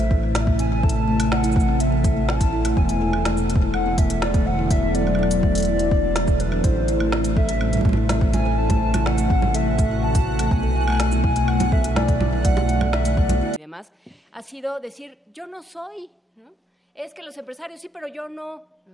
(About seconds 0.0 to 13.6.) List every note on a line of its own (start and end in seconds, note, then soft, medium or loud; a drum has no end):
0.00 2.75 A1 medium
0.00 2.77 C3 medium
0.00 2.77 A3 medium
0.00 12.06 E4 medium
0.00 13.56 C5 medium
0.00 0.31 E5 loud
0.11 kick loud
0.23 0.34 C4 medium
0.35 0.39 E4 medium
0.35 snare loud
0.35 closed hi-hat loud
0.47 0.54 A3 medium
0.47 kick loud
0.59 0.70 C4 loud
0.59 0.85 G#5 loud
0.59 closed hi-hat medium
0.64 13.56 A4 medium
0.71 0.82 A3 medium
0.83 0.90 A4 medium
0.83 1.33 A5 loud
0.83 kick loud
0.89 closed hi-hat medium
1.08 1.18 A3 loud
1.20 closed hi-hat loud
1.20 high woodblock medium
1.32 1.42 C4 medium
1.32 1.82 F#5 loud
1.32 snare loud
1.44 1.48 E4 loud
1.44 closed hi-hat medium
1.44 cabasa medium
1.52 kick loud
1.52 cabasa medium
1.56 1.63 A3 medium
1.60 cabasa soft
1.68 1.79 C4 loud
1.80 1.91 A3 medium
1.80 2.30 E5 loud
1.80 closed hi-hat loud
1.92 1.99 A4 loud
2.04 kick loud
2.04 closed hi-hat medium
2.04 cabasa medium
2.16 2.27 A3 loud
2.29 2.76 A5 loud
2.29 snare loud
2.41 2.51 C4 medium
2.41 kick loud
2.41 closed hi-hat medium
2.41 cabasa medium
2.53 2.57 E4 loud
2.65 2.72 A3 medium
2.65 closed hi-hat loud
2.65 high woodblock soft
2.77 6.62 E1 medium
2.77 6.64 D3 medium
2.77 2.88 B3 loud
2.77 3.46 G#5 medium
2.77 kick loud
2.89 3.00 A3 medium
2.89 closed hi-hat medium
3.01 3.08 A4 loud
3.13 high woodblock medium
3.18 6.64 F#3 medium
3.25 3.36 A3 loud
3.25 snare loud
3.25 closed hi-hat medium
3.37 cabasa medium
3.50 3.60 B3 medium
3.50 closed hi-hat medium
3.56 kick loud
3.62 3.66 E4 loud
3.74 3.81 A3 medium
3.74 3.99 F#5 loud
3.74 high woodblock medium
3.86 3.96 B3 loud
3.98 4.08 A3 medium
3.98 4.24 E5 loud
3.98 kick loud
3.98 closed hi-hat medium
4.10 4.17 A4 loud
4.10 closed hi-hat medium
4.22 4.48 D5 loud
4.22 snare loud
4.34 4.45 A3 loud
4.34 kick loud
4.34 closed hi-hat medium
4.46 4.70 F#5 loud
4.58 4.69 B3 medium
4.70 4.75 E4 medium
4.70 4.96 E5 loud
4.70 kick loud
4.70 closed hi-hat medium
4.83 4.90 A3 medium
4.95 5.05 B3 loud
4.95 6.41 D5 loud
4.95 closed hi-hat medium
5.07 5.17 A3 medium
5.07 high woodblock soft
5.15 5.26 A4 loud
5.15 high woodblock soft
5.23 high woodblock soft
5.31 closed hi-hat medium
5.31 cabasa medium
5.43 5.54 A3 loud
5.43 kick loud
5.55 closed hi-hat medium
5.58 closed hi-hat medium
5.60 closed hi-hat medium
5.62 closed hi-hat soft
5.65 5.78 B3 medium
5.65 closed hi-hat soft
5.79 5.84 E4 medium
5.79 closed hi-hat medium
5.91 5.96 D4 medium
5.91 kick loud
6.04 6.08 B3 medium
6.16 6.20 A4 medium
6.16 snare loud
6.16 closed hi-hat medium
6.28 6.35 E3 medium
6.28 kick loud
6.28 cabasa medium
6.40 6.66 B4 medium
6.40 closed hi-hat medium
6.52 6.59 D4 medium
6.52 high woodblock soft
6.64 10.49 A1 medium
6.64 10.51 C3 medium
6.64 13.56 F#4 medium
6.64 7.12 C5 medium
6.64 13.56 F#5 medium
6.64 kick loud
6.64 closed hi-hat medium
6.76 6.87 C4 medium
6.88 6.92 E4 loud
6.88 closed hi-hat medium
6.94 13.56 A3 medium
7.00 7.07 A3 medium
7.00 high woodblock medium
7.12 7.23 C4 loud
7.12 snare loud
7.25 7.35 A3 medium
7.25 closed hi-hat medium
7.25 cabasa medium
7.37 7.44 A4 loud
7.37 8.05 E5 loud
7.37 kick loud
7.49 closed hi-hat medium
7.61 7.71 A3 loud
7.61 high woodblock soft
7.73 closed hi-hat medium
7.73 low conga soft
7.77 low conga soft
7.81 7.96 C4 medium
7.81 kick loud
7.81 low conga medium
7.85 low conga medium
7.89 low conga medium
7.93 low conga medium
7.97 8.01 E4 loud
8.09 8.16 A3 medium
8.09 snare loud
8.09 closed hi-hat medium
8.09 low conga medium
8.21 8.32 C4 loud
8.21 kick loud
8.33 8.44 A3 medium
8.33 8.59 G#5 loud
8.33 closed hi-hat medium
8.33 low conga medium
8.46 8.53 A4 loud
8.58 9.08 A5 loud
8.70 8.80 A3 loud
8.70 kick loud
8.70 closed hi-hat medium
8.70 low conga loud
8.94 9.04 C4 medium
8.94 closed hi-hat medium
8.94 low conga medium
8.94 high woodblock medium
9.06 9.10 E4 loud
9.06 9.56 F#5 loud
9.06 snare loud
9.18 9.25 A3 medium
9.18 closed hi-hat soft
9.18 cabasa medium
9.30 9.41 C4 loud
9.30 kick loud
9.42 9.53 A3 medium
9.42 low conga medium
9.54 9.61 A4 loud
9.54 10.04 E5 loud
9.54 closed hi-hat medium
9.79 9.89 A3 loud
9.79 kick loud
9.79 closed hi-hat medium
9.79 cabasa medium
10.03 10.13 C4 medium
10.03 10.51 A5 loud
10.15 10.19 E4 loud
10.15 kick loud
10.15 closed hi-hat medium
10.15 cabasa medium
10.27 10.34 A3 medium
10.39 10.50 C4 medium
10.39 closed hi-hat medium
10.39 high woodblock soft
10.51 13.42 B1 medium
10.51 13.56 D3 loud
10.51 10.62 A3 medium
10.51 11.50 G#5 loud
10.51 kick loud
10.63 10.70 A4 loud
10.87 10.98 A3 loud
10.87 high woodblock medium
10.90 high woodblock soft
10.92 high woodblock soft
10.95 high woodblock soft
10.97 snare loud
10.97 closed hi-hat medium
10.97 high woodblock soft
11.12 11.22 B3 medium
11.12 cabasa medium
11.24 11.28 E4 loud
11.24 kick loud
11.36 11.43 A3 medium
11.36 closed hi-hat medium
11.48 11.58 B3 loud
11.48 11.74 F#5 loud
11.48 high woodblock medium
11.60 11.71 A3 medium
11.60 closed hi-hat medium
11.60 low conga loud
11.72 11.79 A4 loud
11.72 11.98 E5 medium
11.72 kick loud
11.84 closed hi-hat medium
11.96 12.07 A3 loud
11.96 12.46 D5 loud
11.96 snare loud
11.96 low conga medium
12.07 13.56 F#4 medium
12.07 kick loud
12.07 closed hi-hat medium
12.20 12.31 B3 medium
12.20 low conga medium
12.33 12.37 E4 loud
12.45 12.52 A3 medium
12.45 12.95 F#5 loud
12.45 kick loud
12.45 closed hi-hat medium
12.57 12.67 B3 loud
12.57 low conga medium
12.69 12.79 A3 medium
12.69 closed hi-hat medium
12.81 12.88 A4 loud
12.81 low conga loud
12.81 high woodblock medium
12.93 13.19 E5 medium
12.93 snare loud
13.05 13.16 A3 loud
13.05 closed hi-hat medium
13.05 cabasa medium
13.17 13.56 D5 medium
13.17 kick loud
13.29 13.40 B3 medium
13.29 closed hi-hat medium
13.29 low conga medium
13.41 13.46 E4 loud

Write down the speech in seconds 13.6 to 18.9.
demás, ha sido decir, yo no soy. Es que los empresarios sí, pero yo no.